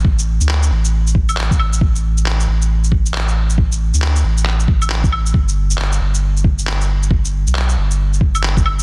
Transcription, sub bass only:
X:1
M:4/4
L:1/16
Q:"Swing 16ths" 1/4=136
K:G
V:1 name="Sub bass" clef=bass
A,,,3 D,,3 A,,,8- A,,,2 | A,,,6 A,,,8- A,,,2- | A,,,3 D,,3 A,,,8- A,,,2 | G,,,6 G,,,8- G,,,2- |
G,,,3 B,,,3 G,,,8- G,,,2 |]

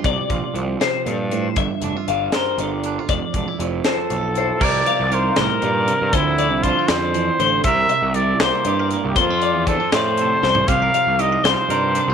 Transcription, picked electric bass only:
X:1
M:6/8
L:1/16
Q:3/8=79
K:Cmix
V:1 name="Picked electric bass" clef=bass
C,, z B,,, z C,,2 z2 G,,4 | G,,, z F,,, z G,,,2 z2 G,,,4 | F,,, z E,,, z F,,,2 z2 =B,,,4 | C,,2 z C,,3 C,, z G,,3 G,, |
D,,3 C,,2 z F,,4 A,,,2 | C,,2 z C,,3 C,, z G,,3 C,, | F,,3 E,,2 z A,,4 C,,2 | C,,2 z C,,3 C,, z G,,3 C,, |]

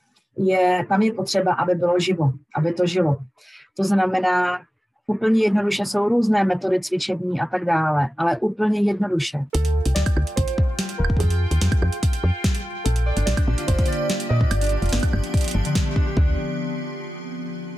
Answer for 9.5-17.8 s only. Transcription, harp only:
X:1
M:4/4
L:1/16
Q:1/4=145
K:Dm
V:1 name="Harp"
z16 | z16 | z2 d D z D D F D z4 z d D | z D D F D z4 z A D, z A, D G |
D2 z12 z2 |]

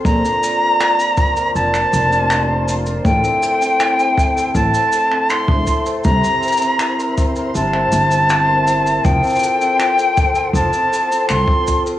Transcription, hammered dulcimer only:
X:1
M:4/4
L:1/16
Q:1/4=80
K:F
V:1 name="Hammered dulcimer"
B,, D B D F B F B B,, D B D F B F B | A,, C A C E A E A A,, C A C E A E A | C, C B C E B E B C, C B C E B E B | F, C A C F A F A F, C A C F A F A |]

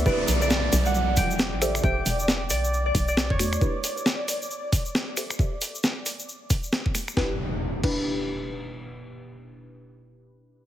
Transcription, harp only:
X:1
M:4/4
L:1/16
Q:"Swing 16ths" 1/4=135
K:Em
V:1 name="Harp"
d2 z d2 z2 f2 z g2 z4 | g2 z4 d2 z d z d z ^c2 z | z16 | z16 |
z16 | z16 |]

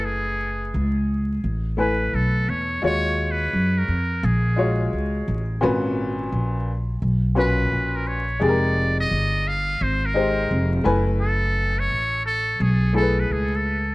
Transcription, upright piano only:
X:1
M:4/4
L:1/8
Q:"Swing 16ths" 1/4=86
K:Gb
V:1 name="Upright piano"
[=A,_Fc_a]2 z3 [=A,Fc_a]2 z | [A,FGd]3 z2 [A,FGd]2 z | [B,,DGc]3 z2 [B,,DGc]2 z | [A,E=GAB]3 z2 [A,EG=c]2 [=A,_F_c_a]- |
[=A,_Fc_a]2 z3 [=A,F_A=Ac]2 z |]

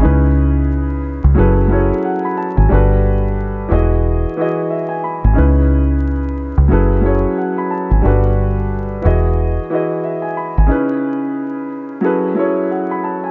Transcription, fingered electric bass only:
X:1
M:4/4
L:1/16
Q:"Swing 16ths" 1/4=90
K:C#m
V:1 name="Fingered electric bass" clef=bass
C,,6- C,, C,, F,,,4 z3 G,,, | =G,,,6 E,,,4 z4 z ^G,,, | C,,6- C,, C,, F,,,4 z3 G,,, | =G,,,6 E,,,4 z4 z ^G,,, |
z16 |]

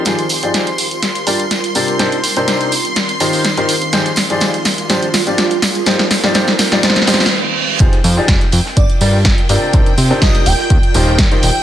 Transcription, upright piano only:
X:1
M:4/4
L:1/16
Q:"Swing 16ths" 1/4=124
K:Eb
V:1 name="Upright piano"
[F,EFGAc] z2 [F,EFGAd]2 z4 z [G,DFGBd] z3 [C,DFGBd]2 | [C,DEGBc] z2 [C,DEGBc]3 z4 [E,EFGBc]2 z [E,EFGBc] z2 | [F,EFGAc] z2 [F,EFGAd]2 z3 [F,DFGc] z2 [F,DFGd]2 z3 | [F,EFGc] z2 [F,EFGd] [F,EFGc] z2 [F,EFGd] [F,EFGc] z [F,EFGc] z4 z |
[F,EFGAc] z2 [F,EFGAd]2 z4 z [G,DFGBd] z3 [C,DFGBd]2 | [C,DEGBc] z2 [C,DEGBc]3 z4 [E,EFGBc]2 z [E,EFGBc] z2 |]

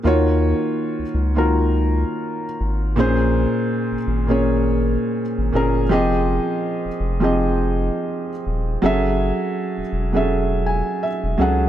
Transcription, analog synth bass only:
X:1
M:4/4
L:1/16
Q:"Swing 16ths" 1/4=82
K:Ebdor
V:1 name="Analog synth bass" clef=bass
E,,3 z2 D,, D,,4- D,, z3 A,,,2 | B,,,3 z2 A,,, A,,,4- A,,, z2 A,,, =G,,,2 | F,,,3 z2 F,,, F,,,4- F,,, z3 E,,,2 | G,,,3 z2 _F,,, F,,,4- F,,, z2 F,,, D,,2 |]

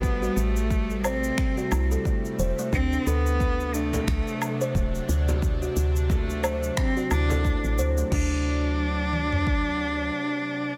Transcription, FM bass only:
X:1
M:4/4
L:1/16
Q:"Swing 16ths" 1/4=89
K:Dmix
V:1 name="FM bass" clef=bass
A,,,2 A,,,6 z2 C,, z3 E,,, z | D,, z D,,6 C,, z3 D,,, z D,,2- | D,,2 D,,6 z2 D,,3 A,,, D,, z | D,,12 z4 |]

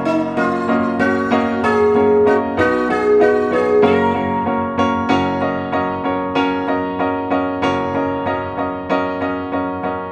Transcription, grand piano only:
X:1
M:4/4
L:1/8
Q:1/4=95
K:F#
V:1 name="Grand piano"
[A,CFAc] [A,CFAd] [A,CFAd] [A,CFAc] [A,CFAd] [A,CFAc] [A,CFAc] [A,CFAd] | [B,DFBd] [B,DFBf] [B,DFBd] [B,DFBc] [A,CFAc] [A,CFAc] [A,CFAc] [A,CFAc] | [CFAc] [CFAd] [CFAd] [CFAc] [CFAc] [CFAd] [CFAd] [CFAd] | [CFAc] [CFAd] [CFAd] [CFAd] [CFAd] [CFAd] [CFAd] [CFAd] |]
V:2 name="Grand piano" clef=bass
[F,,,F,,]6- [F,,,F,,] z | [B,,,B,,]4 [F,,,F,,]4 | [F,,,F,,]8 | [F,,,F,,]8 |]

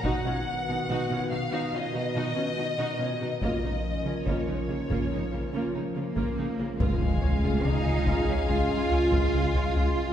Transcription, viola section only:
X:1
M:4/4
L:1/16
Q:1/4=71
K:Dbmix
V:1 name="Viola section"
[^D^F] [_D=F] z [=B,^D] [D^F] [_D=F] [^D^F] [DF] [_D=F] [^D^F] [DF] [_D=F] [^D^F] [DF] [_D=F] [^D^F] | [B,F] [A,E] z [F,D] [B,F] [A,E] [B,F] [B,F] [A,E] [B,F] [B,F] [A,E] [B,F] [B,F] [A,E] [B,F] | F z d F A z F A F A d F A d F z |]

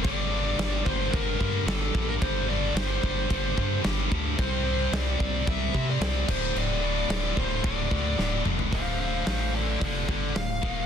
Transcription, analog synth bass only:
X:1
M:4/4
L:1/8
Q:1/4=111
K:Dm
V:1 name="Analog synth bass" clef=bass
G,,,2 G,,, G,,, G,,, G,, G,,, B,,, | G,,,2 G,,, G,,, G,,, G,, G,,, D,, | C,,2 C,, C,, C,, C, C,, D,,, | D,,,2 D,,, D,,, D,,, D,, D,,, F,,, |
D,,,2 A,,,2 F,,, G,,, D,,, _E,,, |]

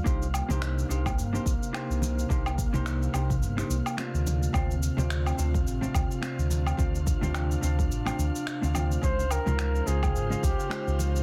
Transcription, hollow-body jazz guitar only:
X:1
M:4/4
L:1/16
Q:"Swing 16ths" 1/4=107
K:Cdor
V:1 name="Hollow-body jazz guitar"
[B,DEGc] z2 [B,DEGc]3 [B,DEGc] z2 [B,DEGc] z2 [B,DEGc]4 | [B,DEGc] z2 [B,DEGc]3 [B,DEGc] z2 [B,DEGc] z2 [A,CDFc]4 | [A,CDFc] z2 [A,CDFc]3 [A,CDFc] z2 [A,CDFc] z2 [A,CDFc]4 | [A,CDFc] z2 [A,CDFc]3 [A,CDFc] z2 [A,CDFc] z3 [A,CDFf] [A,CDFc]2 |
[_A,_DEFc] z2 [A,DEFc]3 [A,DEFc] z2 [A,DEFc] z2 [A,DEFc]4 |]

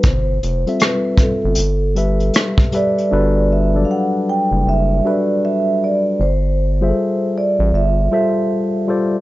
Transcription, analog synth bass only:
X:1
M:4/4
L:1/16
Q:"Swing 16ths" 1/4=78
K:G
V:1 name="Analog synth bass" clef=bass
G,,,2 =F,,, z4 G,,, G,,,4 z4 | G,,,4 z3 F,,, F,,,2 z6 | G,,,4 z3 A,,, G,,,2 z6 |]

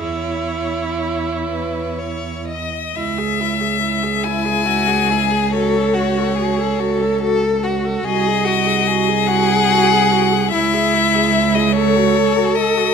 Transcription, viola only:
X:1
M:6/8
L:1/16
Q:3/8=48
K:C#m
V:1 name="Viola"
E8- E2 z2 | E G E G E G E G E G E G | F A F A F A F A F A F A | F G F G F G F G F G F G |
E G E G E G A F A F A F |]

